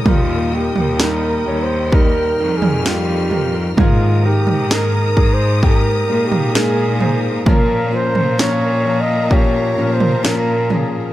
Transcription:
Already playing: string section A#4 D#6
0.05 cello section D#2, grand piano A#2 G3 D#4 A#4, nylon-string guitar D#3 G3 A#3 D#4 G4, flugelhorn F4, string section G5, kick, floor tom
0.52 grand piano G3 D#4 A#4, nylon-string guitar A#3 D#4 G4, flugelhorn G4
0.76 cello section D#2, floor tom
0.99 nylon-string guitar D#3 G3 A#3 D#4 G4, grand piano G3 D#4 A#4, flugelhorn A#4, snare
1.45 cello section D#2, grand piano G3 D#4 C#5
1.63 flugelhorn C5
1.92 nylon-string guitar G3 A#3 D#4 G4, grand piano G3 D#4 A#4, flugelhorn A#4, string section F6, kick
2.39 cello section F2, grand piano G3 D#4 A#4, nylon-string guitar A#3 D#4
2.57 flugelhorn G#4
2.62 floor tom
2.85 nylon-string guitar D#3 G3 A#3 D#4 G4, grand piano G3 D#4 F4, flugelhorn G4, snare
3.31 grand piano G3 D#4 A#4, nylon-string guitar A#3 D#4 G4, floor tom
3.77 cello section G#2, grand piano G#2 D#3 G#3 D#4 A#4, nylon-string guitar G#3 A#3 D#4 G#4, flugelhorn F4, string section A#4 A#5 D#6, kick, floor tom
4.24 grand piano G#3 D#4 A#4, nylon-string guitar A#3 D#4, flugelhorn G4
4.47 cello section G#2, floor tom
4.70 grand piano G#3 D#4 A#4, nylon-string guitar G#3 A#3 D#4 G#4, flugelhorn A#4, snare
5.16 cello section G#2, grand piano G#3 D#4 G#4, kick
5.34 flugelhorn C5
5.62 grand piano G#3 D#4 G4, nylon-string guitar G#3 A#3 D#4 G#4, flugelhorn A#4, kick
6.08 cello section A#2, grand piano G#3 D#4 A#4, nylon-string guitar A#3 D#4
6.27 flugelhorn G4
6.32 floor tom
6.54 grand piano G#3 D#4 A#4, nylon-string guitar G#3 A#3 D#4 G#4, flugelhorn G#4, snare
7.00 grand piano G#3 D#4 C5, nylon-string guitar A#3 D#4 G#4, floor tom
7.46 cello section A#2, nylon-string guitar A#2 F3 A#3 C#4 F4, grand piano A#2 F3 C#4 A#4, flugelhorn A#4, string section F5 A#5, kick, floor tom
7.92 grand piano F3 C#4 A#4, nylon-string guitar A#3 C#4 F4, flugelhorn C5
8.15 cello section A#2, floor tom
8.38 nylon-string guitar A#2 F3 A#3 C#4 F4, grand piano F3 C#4 A#4, flugelhorn C#5, snare
8.84 grand piano F3 C#4 A#4
9.01 flugelhorn D#5
9.30 nylon-string guitar F3 A#3 C#4 F4, grand piano F3 C#4 G4, flugelhorn C#5, kick
9.76 cello section A#2, grand piano F3 C#4 A#4, nylon-string guitar A#3 C#4 F4
9.94 flugelhorn C5
10.00 floor tom
10.23 nylon-string guitar A#2 F3 A#3 C#4 F4, grand piano F3 C#4 C#5, flugelhorn A#4, snare
10.69 grand piano F3 C#4 G#4, nylon-string guitar A#3 C#4 F4, floor tom

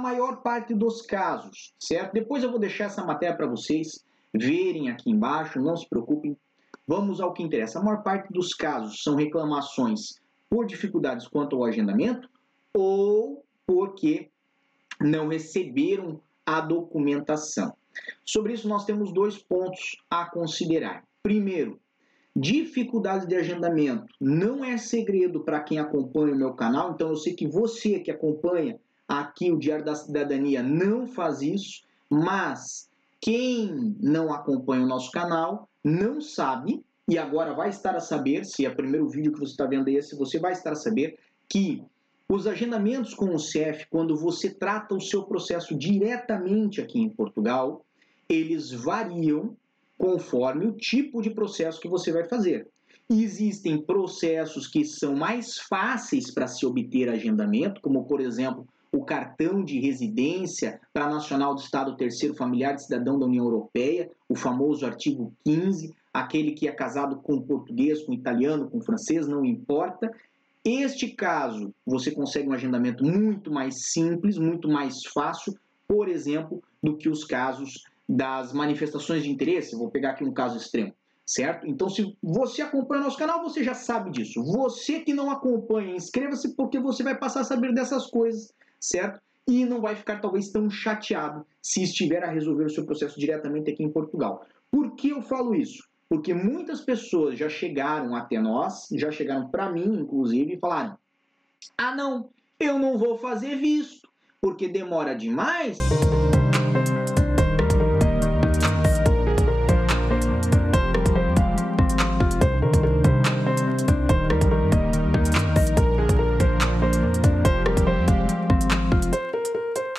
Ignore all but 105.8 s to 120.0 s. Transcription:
Already playing: 808-style bass C2, clean electric guitar C3, analog synth pad D#3 D4 C5
105.91 808-style bass D#3, clean electric guitar D#3, grand piano A#4
106.02 808-style bass C2, kick, closed hi-hat
106.12 clean electric guitar C3, grand piano A#4
106.23 808-style bass D2
106.33 808-style bass C3, clean electric guitar G3, grand piano C5, kick, closed hi-hat
106.54 clean electric guitar C3, clap, closed hi-hat
106.75 clean electric guitar C4, grand piano C5
106.86 closed hi-hat
106.96 clean electric guitar C3
107.07 closed hi-hat
107.17 808-style bass C2, clean electric guitar D4, kick, closed hi-hat
107.38 808-style bass D#1, clean electric guitar D#3, analog synth pad G3 D#4 A#4, grand piano C5, kick, closed hi-hat
107.59 808-style bass D#2, clean electric guitar G3, grand piano A#4, cross-stick
107.70 808-style bass A#1, kick, closed hi-hat
107.80 clean electric guitar D#3, grand piano A#4
107.91 808-style bass G2
108.01 808-style bass D#1, clean electric guitar A#3, grand piano D#5, kick, closed hi-hat
108.22 clean electric guitar D#3, closed hi-hat
108.33 808-style bass D#2
108.43 808-style bass D#2, clean electric guitar D#4, kick
108.54 closed hi-hat
108.60 808-style bass G2, clean electric guitar D#3, clap, closed hi-hat
108.67 closed hi-hat
108.75 808-style bass D#2
108.84 808-style bass A#1, clean electric guitar D#5, kick, open hi-hat
108.95 closed hi-hat
109.06 808-style bass A#1, clean electric guitar A#2, analog synth pad F3 D4, grand piano A#4, kick, closed hi-hat
109.26 clean electric guitar D3, grand piano G#4
109.38 808-style bass A#1, kick, closed hi-hat
109.48 clean electric guitar A#2, grand piano A#4
109.69 808-style bass A#1, clean electric guitar F3, grand piano C5, kick, closed hi-hat
109.90 clean electric guitar A#2, clap, closed hi-hat
110.10 clean electric guitar A#3, grand piano C5
110.22 closed hi-hat
110.32 808-style bass F2, clean electric guitar A#2
110.43 closed hi-hat
110.52 808-style bass F2, clean electric guitar D4, kick, closed hi-hat
110.73 808-style bass F1, clean electric guitar F3, analog synth pad C4 G4, grand piano C5, kick, closed hi-hat
110.94 clean electric guitar G3, grand piano A#4, cross-stick
111.06 808-style bass F1, kick, closed hi-hat
111.15 clean electric guitar F3, grand piano C5
111.27 808-style bass F2
111.36 808-style bass F1, clean electric guitar G#3, grand piano F5, kick, closed hi-hat
111.57 clean electric guitar F3, closed hi-hat
111.79 808-style bass G#1, clean electric guitar C4, kick
111.89 closed hi-hat
111.99 clean electric guitar F3, clap
112.20 808-style bass F1, clean electric guitar F4, kick
112.31 closed hi-hat
112.41 808-style bass C2, clean electric guitar C3, analog synth pad D#3 D4 C5, grand piano C5, kick, closed hi-hat
112.62 clean electric guitar D#3, 808-style bass D#3, grand piano A#4
112.74 808-style bass C2, kick, closed hi-hat
112.83 clean electric guitar C3, grand piano A#4
112.94 808-style bass D2
113.04 808-style bass C3, clean electric guitar G3, grand piano C5, kick, closed hi-hat
113.25 clean electric guitar C3, clap, closed hi-hat
113.46 clean electric guitar C4, grand piano C5
113.57 closed hi-hat
113.67 clean electric guitar C3
113.79 closed hi-hat
113.88 808-style bass C2, clean electric guitar D4, kick, closed hi-hat
114.09 808-style bass D#1, clean electric guitar D#3, analog synth pad G3 D#4 A#4, grand piano C5, kick, closed hi-hat
114.30 808-style bass D#2, clean electric guitar G3, grand piano A#4, cross-stick
114.41 808-style bass A#1, kick, closed hi-hat
114.51 clean electric guitar D#3, grand piano A#4
114.62 808-style bass G2
114.72 808-style bass D#1, clean electric guitar A#3, grand piano D#5, kick, closed hi-hat
114.93 clean electric guitar D#3, closed hi-hat
115.04 808-style bass D#2
115.14 808-style bass D#2, clean electric guitar D#4, kick
115.25 closed hi-hat
115.32 808-style bass G2, clean electric guitar D#3, clap, closed hi-hat
115.39 closed hi-hat
115.46 808-style bass D#2
115.56 808-style bass A#1, clean electric guitar D#5, kick, open hi-hat
115.67 closed hi-hat
115.77 808-style bass A#1, clean electric guitar A#2, analog synth pad F3 D4, grand piano A#4, kick, closed hi-hat
115.98 clean electric guitar D3, grand piano G#4
116.09 808-style bass A#1, kick, closed hi-hat
116.19 clean electric guitar A#2, grand piano A#4
116.40 808-style bass A#1, clean electric guitar F3, grand piano C5, kick, closed hi-hat
116.61 clean electric guitar A#2, clap, closed hi-hat
116.82 clean electric guitar A#3, grand piano C5
116.93 closed hi-hat
117.03 808-style bass F2, clean electric guitar A#2
117.14 closed hi-hat
117.24 808-style bass F2, clean electric guitar D4, kick, closed hi-hat
117.45 808-style bass F1, clean electric guitar F3, analog synth pad C4 G4, grand piano C5, kick, closed hi-hat
117.66 clean electric guitar G3, grand piano A#4, cross-stick
117.77 808-style bass F1, kick, closed hi-hat
117.87 clean electric guitar F3, grand piano C5
117.98 808-style bass F2
118.08 808-style bass F1, clean electric guitar G#3, grand piano F5, kick, closed hi-hat
118.29 clean electric guitar F3, closed hi-hat
118.50 808-style bass G#1, clean electric guitar C4, kick
118.61 closed hi-hat
118.71 clean electric guitar F3, clap
118.92 808-style bass F1, clean electric guitar F4, kick
119.02 closed hi-hat
119.13 grand piano C5, closed hi-hat
119.34 grand piano A#4
119.45 closed hi-hat
119.55 grand piano A#4
119.76 grand piano C5, closed hi-hat

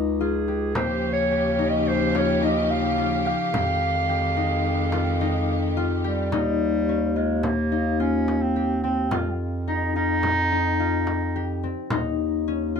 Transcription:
Already playing: bass clarinet C#2, harp D#4 F4
0.20 harp F4, clarinet G#4
0.48 harp G4, frame drum
0.75 bass clarinet D#2, string section C#3 F3 C#4 G4, harp G4, clarinet C5, frame drum
1.13 clarinet C#5
1.30 harp G4, frame drum
1.59 harp D#4, frame drum
1.69 clarinet D#5
1.86 clarinet C5, frame drum
2.14 harp F4, clarinet C#5, frame drum
2.42 harp D#4, clarinet D#5, frame drum
2.70 clarinet F5
2.98 harp F4
3.26 harp G4, clarinet F5, frame drum
3.52 bass clarinet F2, string section D#3 G#3, harp G4, frame drum
3.81 frame drum
4.09 harp G4
4.37 harp D#4, frame drum
4.92 harp F4, frame drum
5.21 harp D#4
5.77 harp F4
6.04 clarinet G3, harp G4
6.32 bass clarinet D#2, harp D#4, frame drum
6.89 harp C#4
7.16 clarinet G#3, harp F4
7.43 clarinet A#3, frame drum
7.72 harp D#4
8.00 clarinet C#4, harp F4
8.28 frame drum
8.41 clarinet C4
8.56 harp G4
8.83 clarinet C4, harp C4, frame drum
9.11 bass clarinet F2, harp F4, frame drum
9.68 harp D#4, clarinet D#4
9.95 clarinet D#4, harp F4
10.23 frame drum
10.52 harp D#4
10.80 harp F4
11.07 frame drum
11.36 harp G4
11.63 harp C4, frame drum
11.90 bass clarinet D#2, harp D#4, frame drum
12.48 harp C#4
12.76 harp F4

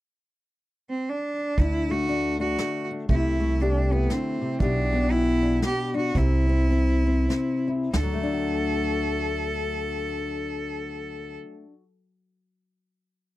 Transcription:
0.90 cello C4
1.09 cello D4
1.58 upright bass D2, steel-string acoustic guitar D3 D4, cello E4, kick, closed hi-hat
1.90 steel-string acoustic guitar A3, cello F#4
2.08 steel-string acoustic guitar D4, closed hi-hat
2.40 steel-string acoustic guitar D4, cello F#4
2.58 steel-string acoustic guitar A3, snare, closed hi-hat
2.91 steel-string acoustic guitar D4
3.08 upright bass C2, steel-string acoustic guitar C3 A3, cello E4, kick, closed hi-hat
3.40 steel-string acoustic guitar A3
3.60 cello D4, steel-string acoustic guitar G4, closed hi-hat
3.92 cello B3, steel-string acoustic guitar E4
4.10 steel-string acoustic guitar D3, cello C4, snare, closed hi-hat
4.41 steel-string acoustic guitar C3
4.60 upright bass B1, steel-string acoustic guitar B2 G4, cello D4, kick, closed hi-hat
4.93 steel-string acoustic guitar B3
5.11 steel-string acoustic guitar D4, cello E4, closed hi-hat
5.43 steel-string acoustic guitar D4
5.62 steel-string acoustic guitar B3, cello G4, snare, closed hi-hat
5.94 steel-string acoustic guitar D4, cello F#4
6.15 upright bass C2, steel-string acoustic guitar C3 C4, cello E4, kick, closed hi-hat
6.49 steel-string acoustic guitar C4
6.71 steel-string acoustic guitar C4, closed hi-hat
7.07 steel-string acoustic guitar C4
7.29 steel-string acoustic guitar C4, snare, closed hi-hat
7.68 steel-string acoustic guitar E4
7.93 upright bass D2, steel-string acoustic guitar D3, cello A4, snare, open hi-hat
8.03 steel-string acoustic guitar F#3
8.14 steel-string acoustic guitar A3
8.23 steel-string acoustic guitar D4
8.33 steel-string acoustic guitar F#4

